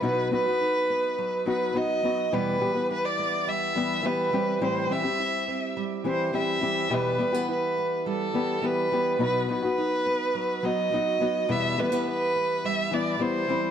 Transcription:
<<
  \new Staff \with { instrumentName = "Violin" } { \time 4/4 \key e \minor \tempo 4 = 105 b'8 b'2 b'8 dis''4 | b'4 b'16 d''8. e''4 b'4 | c''8 e''4. r8 c''8 e''4 | b'4 b'4 a'4 b'4 |
b'8 b'2 dis''4. | e''8 b'8 b'4 e''8 d''8 c''4 | }
  \new Staff \with { instrumentName = "Nylon-string guitar" } { \time 4/4 \key e \minor <b, fis b dis' fis'>8 <fis b dis' fis'>16 <b dis' fis'>4.~ <b dis' fis'>16 <fis b dis' fis'>8 <fis b dis' fis'>8 <fis b dis' fis'>8 | <e, b, e g b g'>8 <e g b g'>16 <e g b g'>4.~ <e g b g'>16 <e g b g'>8 <e g b g'>8 <e g c' g'>8 | <a, e g c' g'>8 <e g c' g'>16 <g c' g'>4.~ <g c' g'>16 <e g c' g'>8 <e g c' g'>8 <e g c' g'>8 | <e, b, e g b g'>8 <e g b g'>16 <e g b g'>4.~ <e g b g'>16 <e g b g'>8 <e g b g'>8 <e g b g'>8 |
<b, fis b dis' fis'>8 <fis b dis' fis'>16 <b dis' fis'>4.~ <b dis' fis'>16 <fis b dis' fis'>8 <fis b dis' fis'>8 <fis b dis' fis'>8 | <e, b, e g b e'>8 <e g b e'>16 <e g b e'>4.~ <e g b e'>16 <e g b e'>8 <e g b e'>8 <e g c' e'>8 | }
  \new Staff \with { instrumentName = "Steel-string acoustic guitar" } { \time 4/4 \key e \minor fis8 b8 dis'8 b8 fis8 dis'8 b8 fis8 | g8 b8 e'8 b8 g8 e'8 b8 g8 | g8 c'8 e'8 c'8 g8 e'8 c'8 g8 | g8 a16 b16 e'8 b8 g8 e'8 b8 g8 |
fis8 b8 dis'8 b8 fis8 dis'8 b8 fis8 | g8 a16 b16 e'8 b8 g8 e'4 g8 | }
>>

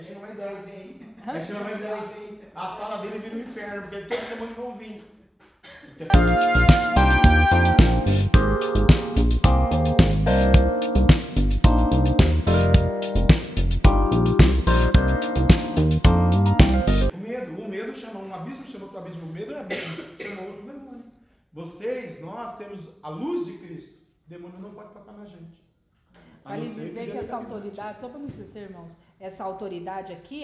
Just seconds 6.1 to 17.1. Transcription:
<<
  \new Staff \with { instrumentName = "Analog synth lead" } { \time 4/4 \key c \minor \tempo 4 = 109 f''4. g''2 r8 | r1 | r1 | r1 |
r1 | }
  \new Staff \with { instrumentName = "Tine electric piano" } { \time 4/4 \key c \minor << { r1 | r1 | r1 | r1 |
r2 r8. <f'' bes''>16 <d'' g''>16 <c'' f''>16 <bes' ees''>16 <g' c''>16 | } \\ { <bes ees' f' aes' c''>4. <bes d' ees' f' c''>4 <bes d' ees' f' c''>4 r8 | <bes g' aes' c''>4. r8 <bes g' aes' c''>4 r8 <bes d' ees' c''>8~ | <bes d' ees' c''>4 r4 <bes d' ees' c''>4 r8 <g ees' f' a' bes'>8~ | <g ees' f' a' bes'>4 r4 <g ees' f' g'>4 r8 <g ees' f' c''>8 |
<bes d' ees' c''>4. r8 <bes d' ees' c''>4 r4 | } >> }
  \new Staff \with { instrumentName = "Analog synth bass" } { \clef bass \time 4/4 \key c \minor bes,,8 r16 bes,,16 r8 c,8 ees,8 f,8 bes,,8 g,,8 | aes,,8 r16 aes,,16 r8 bes,,8 c,8 ees,8 aes,,8 c,8~ | c,8 r16 c,16 r8 g,,8 bes,,8 c,8 ees,8 f,,8~ | f,,8 r16 f,,16 r8 f,,8 g,,8 bes,,8 c,8 bes,,8 |
c,8 r16 c,16 r8 ees,8 f,8 g,8 c,8 g,,8 | }
  \new DrumStaff \with { instrumentName = "Drums" } \drummode { \time 4/4 <hh bd>16 hh16 hh16 hh16 <bd sn>16 hh16 hh16 hh16 <hh bd>8 hh16 hh16 <bd sn>8 hho16 hh16 | <hh bd>8 hh16 hh16 <bd sn>8 hh16 hh16 <hh bd>8 hh16 hh16 <bd sn>16 hh16 hho16 hh16 | <hh bd>8 hh16 hh16 <bd sn>16 hh16 hh16 hh16 <hh bd>16 hh16 hh16 hh16 <bd sn>8 hho16 hh16 | <hh bd>8 hh16 hh16 <bd sn>16 hh16 hh16 hh16 <hh bd>8 hh16 hh16 <bd sn>16 hh16 hho16 hh16 |
<hh bd>16 hh16 hh16 hh16 <bd sn>16 hh16 hh16 hh16 <hh bd>8 hh16 hh16 <bd sn>8 hho16 hh16 | }
>>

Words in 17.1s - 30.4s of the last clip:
com medo. O medo chama um abismo, chama outro abismo. O medo é abismo, chama outro demônio. Vocês, nós temos a luz de Cristo. O demônio não pode tocar na gente. A Vale não dizer dê que essa legalidade. autoridade, só para não esquecer, irmãos, essa autoridade aqui,